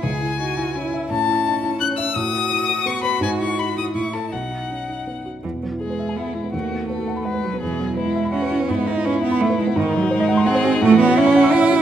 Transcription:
X:1
M:3/4
L:1/16
Q:1/4=168
K:E
V:1 name="Violin"
g8- g2 z2 | a8 f'2 e'2 | d'8 c'2 b2 | g2 c'2 b2 d'2 c'2 a2 |
f8- f2 z2 | z4 G4 E4 | F4 A4 B4 | G4 E4 F4 |
E12 | D8 G4 | F4 E4 C4 |]
V:2 name="Grand piano"
C,,2 E2 D2 E2 C2 e2 | A,,2 E2 D2 E2 C2 e2 | A,,2 F2 E2 F2 B,2 B2 | G,,2 E2 D2 E2 A,,2 [EA]2 |
B,,,2 D2 C2 D2 B,2 F2 | E,, B,, B, E G B e g e G E B, | D,, D, B, F B F f b f B F B, | E,, B,, B, E B E e b e B E B, |
G,, G, B, E B E e b e B E B, | G,, D, D F ^B d f ^b f B F D | A,, E, C F e c f e' f e F2 |]
V:3 name="Cello"
G4 F4 E4 | C12 | F12- | F8 E4 |
D8- D2 z2 | E,2 F,2 G,4 B,2 G,2 | A,8 G,2 F,2 | E,2 F,2 G,4 C4 |
B,2 D2 C2 B,2 A,2 G,2 | D,2 F,2 G,4 ^B,4 | A,2 B,2 C4 E4 |]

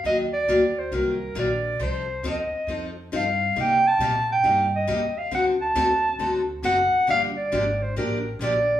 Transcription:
X:1
M:4/4
L:1/8
Q:"Swing" 1/4=136
K:Cdor
V:1 name="Clarinet"
e d2 c B2 d2 | c2 e3 z f2 | g a2 g2 e2 f | ^f a4 z f2 |
f d2 c B2 d2 |]
V:2 name="Steel-string acoustic guitar"
[E,_G,B,F] z [E,G,B,F] z [E,G,B,F] z [E,G,B,F] z | [F,CEA] z [F,CEA] z [F,CEA] z [F,CEA] z | [C,G,B,EG] z [C,G,B,EG] z [C,G,B,EG] z [C,G,B,EG] z | [D,A,C^FA] z [D,A,CFA] z [D,A,CFA] z [D,A,CFA] z |
[D,F,B,DG] z [D,F,B,DG] z [D,F,B,DG] z [D,F,B,DG] z |]
V:3 name="Upright bass" clef=bass
E,,2 D,,2 C,,2 B,,,2 | C,,2 E,, z F,,2 G,,2 | C,2 B,,2 G,,2 E,,2 | D,,2 E,,2 D,,2 ^F,,, z |
G,,,2 _A,,,2 =A,,,2 B,,,2 |]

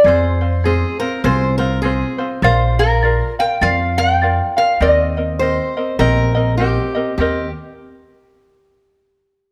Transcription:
X:1
M:4/4
L:1/16
Q:"Swing" 1/4=101
K:Eb
V:1 name="Resonator guitar played with a steel bar"
c6 z8 z2 | c2 B4 g2 f2 g4 f2 | e6 z8 z2 | z16 |]
V:2 name="Steel-string acoustic guitar"
z4 A2 B2 c2 B2 A3 z | z16 | z4 c4 B4 G4 | G2 z12 z2 |]
V:3 name="Ukulele"
[CFAc]2 [CFc]2 [CFAc]2 [CFc]2 [CFAc]2 [CFc]2 [CFAc]2 [CFc]2 | [FBdf]2 [FBf]2 [FBdf]2 [FBf]2 [FBdf]2 [FBf]2 [FBdf]2 [FBf]2 | [CGBe]2 [CBe]2 [CGBe]2 [CBe]2 [CGBe]2 [CBe]2 [CGBe]2 [CBe]2 | [CGBe]2 z12 z2 |]
V:4 name="Upright bass" clef=bass
F,,8 C,,8 | B,,,8 F,,8 | E,,8 B,,,8 | E,,2 z12 z2 |]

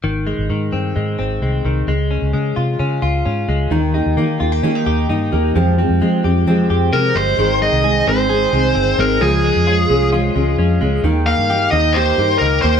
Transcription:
X:1
M:4/4
L:1/16
Q:1/4=131
K:Ab
V:1 name="Lead electric guitar"
z16 | z16 | z16 | z12 B2 c2- |
c2 e4 c8 B2 | A8 z8 | z2 f4 e2 c4 B2 c2 |]
V:2 name="Clean electric guitar"
E,2 A,2 E,2 C2 A,2 C2 A,2 E,2 | A,2 D2 A,2 F2 D2 F2 D2 A,2 | E,2 E2 B,2 F G D E G2 E2 B,2 | F,2 C2 A,2 G2 C2 G2 C2 A,2 |
E,2 A,2 A2 C2 A2 A,2 C2 A,2 | F,2 A,2 F2 D2 F2 A,2 D2 A,2 | E,2 B,2 G2 E2 G2 B,2 E2 B,2 |]
V:3 name="Steel-string acoustic guitar"
z16 | z16 | [E,B,EG]2 [B,EG]2 [E,B,EG]2 [B,EG]2 [E,B,EG]4 [E,B,EG]2 [B,EG]2 | [F,,C,F,A,CG]2 [F,A,CG]2 [F,A,CG]2 [F,A,CG]2 [F,,C,F,A,CG]4 [F,A,CG]4 |
[A,,E,A,CEA]4 [A,CEA]2 [A,CEA]2 [A,CEA]2 [A,CEA]4 [A,CEA]2 | [D,F,A,DA]4 [F,A,DA]2 [A,DA]2 [F,A,DA]2 [A,DA]4 [A,DA]2 | [E,B,EG]4 [E,B,EG]2 [B,EG]2 [E,B,EG]2 [B,EG]4 [B,EG]2 |]
V:4 name="Fingered electric bass" clef=bass
A,,,3 A,,, A,,2 G,,2 A,,2 A,,,2 C,,2 C,,2 | D,,3 D,, D,2 C,2 D,2 D,,2 A,,2 D,,2 | E,,3 E,, E,2 E,,2 E,2 E,,2 G,,2 E,,2 | F,,3 F,, F,2 F,,2 F,2 F,,2 C,2 G,,,2 |
A,,,3 C,,3 A,,,4 C,,2 G,,,2 A,,,2 | D,,3 F,,3 C,,4 D,,2 F,,2 D,,2 | E,,3 G,,3 E,,4 G,,2 D,,2 E,,2 |]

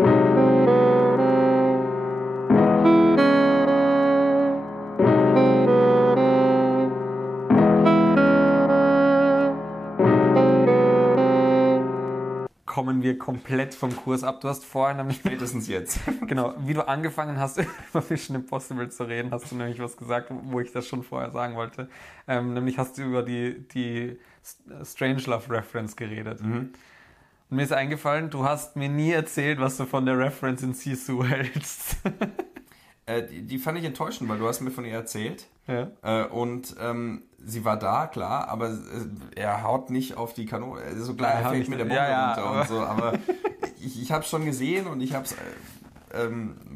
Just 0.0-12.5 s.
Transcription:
X:1
M:4/4
L:1/16
Q:"Swing 16ths" 1/4=96
K:C#m
V:1 name="Tenor saxophone"
z2 ^B,2 =B,3 ^B,4- B, z4 | z2 E2 C3 C6 z3 | z2 ^B,2 =B,3 ^B,4- B, z4 | z2 E2 C3 C6 z3 |
z2 ^B,2 =B,3 ^B,4- B, z4 |]
V:2 name="Upright piano" clef=bass
[^B,,F,G,D]16 | [C,,D,E,G,B,d]16 | [^B,,F,G,D]16 | [C,,D,E,G,B,d]16 |
[^B,,F,G,D]16 |]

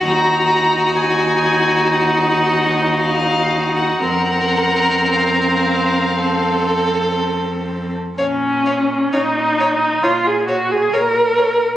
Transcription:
X:1
M:4/4
L:1/16
Q:1/4=61
K:Bbm
V:1 name="Violin"
b4 a4 g4 f3 g | g4 f8 z4 | f2 f2 f2 f2 f2 f2 f2 f2 |]
V:2 name="Violin"
G16 | B8 =A8 | d2 d2 d2 d2 d2 d2 d2 d2 |]
V:3 name="Viola"
E16 | C16 | D4 E4 F A G A B4 |]
V:4 name="Cello" clef=bass
E,,16 | F,,16 | B,,4 B,,4 B,,4 B,,4 |]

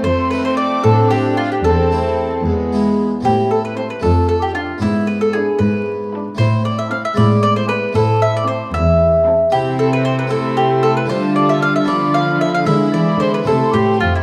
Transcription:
X:1
M:6/8
L:1/16
Q:3/8=76
K:Am
V:1 name="Violin section"
c'2 b c' d'2 a2 g2 f g | a6 z6 | z4 a2 z4 a2 | z4 b2 z4 b2 |
z4 a2 z4 ^g2 | z4 a2 z4 a2 | g6 c'6 | a6 b6 |
b6 c'6 |]
V:2 name="Mandolin"
c2 B c d2 A2 G2 F G | A6 z6 | G2 A B c B A2 A G F2 | E2 B A ^G2 B6 |
c2 d e f e d2 d c B2 | A2 e d c2 e6 | G2 A B c B A2 G2 A B | c2 d e f e d2 f2 e f |
e2 d2 c B A2 G2 F E |]
V:3 name="Violin section"
C12 | C6 B,4 z2 | z4 E2 z4 F2 | z4 E2 z4 E2 |
z4 E2 z4 E2 | z4 E2 z4 E2 | E6 E6 | F6 F6 |
E6 E6 |]
V:4 name="Viola section"
A,6 D6 | C6 ^G,4 z2 | z4 C2 z4 D2 | z4 D2 z4 D2 |
z4 C2 z4 B,2 | z4 C2 z4 C2 | C6 A,6 | G,6 F,6 |
^G,6 A,6 |]
V:5 name="Harpsichord"
z2 [A,C_E]6 [A,CE]4 | z2 [A,CE]4 z2 [^G,B,E]4 | [A,CE]6 [A,DF]6 | [B,DE]12 |
[A,CE]6 [^G,B,E]6 | [A,CE]12 | [CE]6 [CE]6 | [A,DF]6 [B,DF]6 |
[^G,B,E]6 [A,CE]6 |]
V:6 name="Harpsichord" clef=bass
F,,6 A,,6 | E,,6 E,,6 | A,,6 F,,6 | ^G,,6 G,,6 |
A,,6 A,,6 | A,,6 E,,6 | C,12 | D,12 |
D,2 E,2 D,2 C,2 A,,2 F,,2 |]
V:7 name="Cello section" clef=bass
F,,6 A,,6 | E,,6 E,,6 | A,,6 F,,6 | ^G,,6 G,,6 |
A,,6 A,,6 | A,,6 E,,6 | C,12 | D,12 |
D,2 E,2 D,2 C,2 A,,2 F,,2 |]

